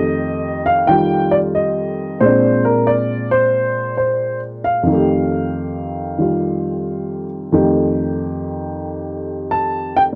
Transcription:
Already playing: F2 D#3 A3 G4 D#5
0.66 F5
0.87 D#3 G3 F4 G5
1.31 D5
1.55 D#5
2.20 A#2 G#3 C4 C5
2.25 D4
2.65 A#4
2.87 D5
3.31 C5
3.97 C5
4.64 F5
4.83 F2 D#3
4.91 A3 G4
6.18 D#3 G3 F4
7.52 F2 D#3 A3 G4
9.51 A5
9.97 G5
10.13 A#2

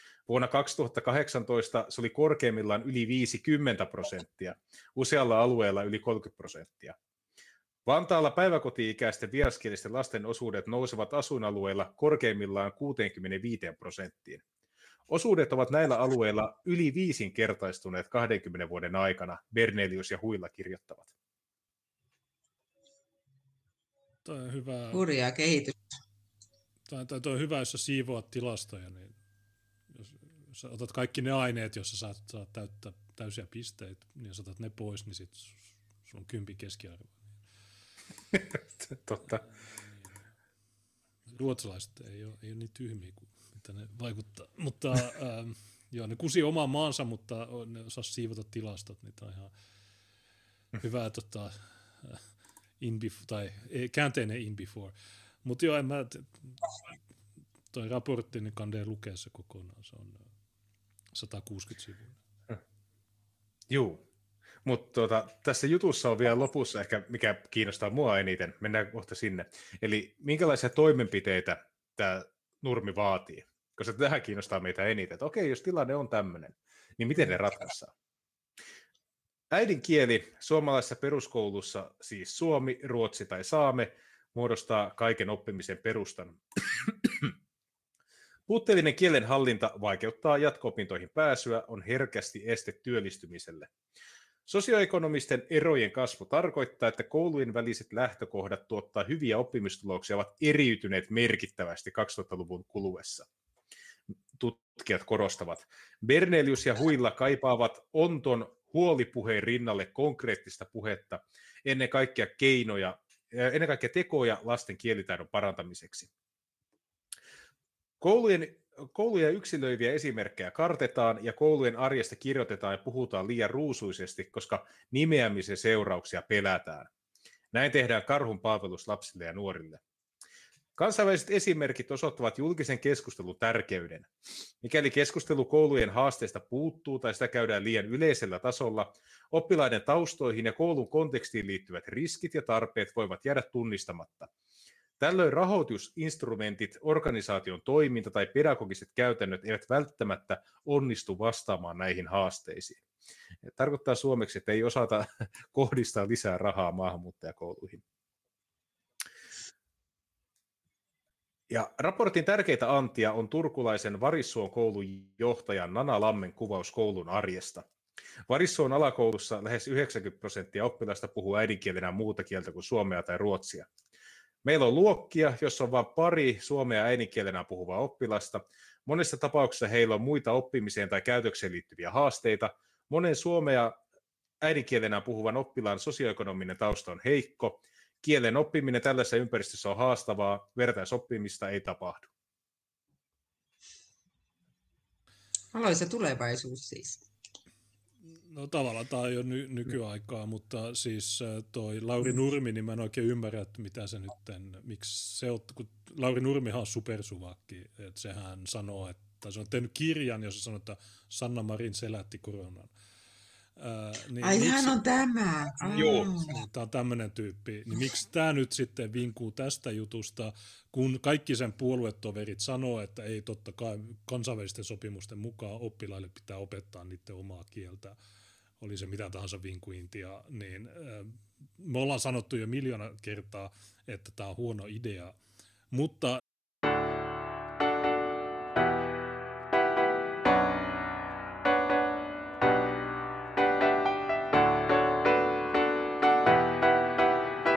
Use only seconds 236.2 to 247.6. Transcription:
236.63 D2 A2 D4 F#4 A4 F#5
237.60 D4 F#4 A4 F#5
237.84 D4 F#4 A4 F#5
238.56 E2 B2 E4 G4 B4 F#5
239.53 E4 G4 B4 F#5
239.77 E4 G4 B4 F#5
240.25 B1 F#2 D4 B4 C#5 F#5
241.45 D4 B4 C#5 F#5
241.69 D4 B4 C#5 F#5
242.41 B1 B2 D4 G4 B4 F#5
243.37 D4 G4 B4 F#5
243.61 D4 G4 B4 E5 F#5
243.86 G5
244.09 E5
244.33 D2 A2 D4 F#4 A4 F#5
244.69 D4 F#4 A4 C#5
245.05 D4 F#4 A4 B4
245.54 D4 F#4 A4 F#5
246.02 D4 F#4 A4 F#5
246.26 E2 B2 E4 G4 B4 F#5
246.62 E4 G4 B4 F#5
246.98 E4 G4 B4 F#5
247.45 E4 G4 B4 E5

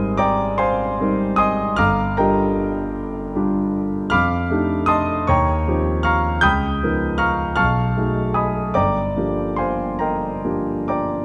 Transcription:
Already playing: G#1 G3 C4 D#4 A#4 D#5 G#5 C6 D#6
0.17 D5 G5 A#5 D6
0.58 C5 F5 G#5 C6
1.00 G3 C4 D#4 A#4
1.36 D#5 G#5 C6 D#6
1.76 G1 F5 A#5 D6 F6
2.17 G3 D4 F4 G4 A#4 D#5 G5 A#5
3.35 G3 D4 F4 G4
4.10 F2 F5 B5 D6 F6
4.50 A3 D4 D#4 G4
4.86 D#5 A5 C6 D#6
5.27 D#2 C#5 G5 A#5 C#6
5.68 F3 C4 D#4 G4
6.03 F5 A#5 C#6 F6
6.41 C#2 G5 B5 D#6 G6
6.83 F3 B3 D#4 A#4
7.18 F5 A#5 C#6 F6
7.56 B1 F5 A5 C#6 F6
7.97 F#3 A3 D#4 G#4
8.34 D#5 G#5 B5 D#6
8.74 G1 D5 G5 A#5 D6
9.16 F3 A#3 D4 G4
9.56 C5 F5 G#5 C6
9.99 A#4 D#5 G5 A#5
10.44 F3 A#3 D4 G4
10.88 D5 G5 A#5 D6

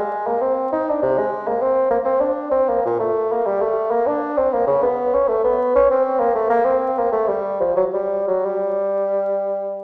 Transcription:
Already playing: G#3
0.27 A#3
0.41 C4
0.72 D#4
0.90 D4
1.02 C3
1.18 G#3
1.48 A#3
1.62 C4
1.91 A#3
2.05 C4
2.20 D4
2.51 C4
2.69 A#3
2.86 A#2
2.99 A3
3.32 A#3
3.46 G3
3.61 A3
3.91 A#3
4.07 D4
4.37 C4
4.54 A#3
4.67 C#3
4.83 B3
5.14 C#4
5.29 A3
5.44 B3
5.75 C#4
5.90 C4
6.20 A#3
6.35 A3
6.50 A#3
6.65 C4
6.99 A#3
7.13 A3
7.28 G3
7.60 F3
7.77 F#3
7.93 G3
8.28 F#3
8.45 G3

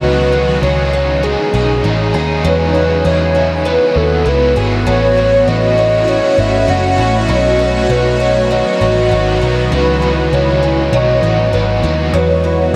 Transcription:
Already playing: D#4
0.00 C#2 C#3 E3 C#4 D#4 G#4 B4
0.30 D#4 G#4
0.36 C#4
0.60 C#2 E3 C#4 C#5
0.64 D#4 G#4
0.91 D#4 G#4
0.97 C#4
1.21 C#3 E3 G#3 C#4 D#4 G#4
1.52 B1 D#4 G#4
1.57 C#4
1.82 A1 E3 C#4 D#4
1.88 G#4
2.12 D#2 D#4 G#4
2.18 C#4
2.43 E2 E3 F#3 G#3 B3 E4 F#4 B4
2.47 F#4
2.73 E4 F#4
2.79 B3
3.03 E2 G#3 B3 E4 G#4
3.07 F#4 C#5
3.33 E4 F#4
3.39 B3
3.64 E3 G#3 B3 E4 F#4 B4
3.94 D#2 E4 F#4 A4
3.99 B3
4.24 C#2 G#3 B3 E4
4.28 F#4 B4
4.54 G#1 E4 F#4 G#4
4.60 B3
4.85 A1 A2 E3 F#3 A3 C#4 F#4 C#5
5.15 C#4 F#4
5.19 F#3 A3
5.45 A1 F#3 A3 E4 D#5
5.49 C#4 F#4
5.75 C#4 F#4
5.79 F#3 A3
6.06 A2 E3 F#3 A3 C#4 C#5
6.10 F#4
6.36 G#1 C#4 E4 F#4 E5
6.41 F#3 A3
6.67 F#1 F#3 A3 C#4 F#5
6.73 F#4
6.97 A1 A3 C#4 E4 F#4
7.03 F#3
7.28 B1 B2 D#3 F#3 B3 D#4 D#5
7.32 F#4
7.58 B3 D#4 F#4
7.63 B3
7.88 B1 F#3 B3 D#4 B4
7.93 F#4
8.18 B3 D#4 F#4 C#5
8.24 B3
8.49 B2 F#3 B3 D#4 D#5
8.53 F#4
8.79 A1 D#4 F#4
8.84 B3
9.09 G#1 F#3 B3 D#4
9.14 F#4
9.39 B1 D#4 F#4
9.45 B3
9.70 C#2 C#3 E3 G#3 C#4 D#4 B4
9.74 G#4
10.01 G#3 D#4 G#4
10.06 C#4
10.31 C#2 E3 C#4 D#4 C#5
10.36 G#4
10.60 G#3 D#4 G#4
10.66 C#4
10.92 B1 B2 D#3 F#3 B3 D#4 F#4 D#5
11.21 A1 D#4 F#4
11.27 B3
11.51 G#1 F#3 B3
11.55 D#4 F#4
11.82 D#2 D#4 F#4
11.87 B3
12.13 E2 F#3 G#3 B3 E4 F#4 B4
12.44 E4

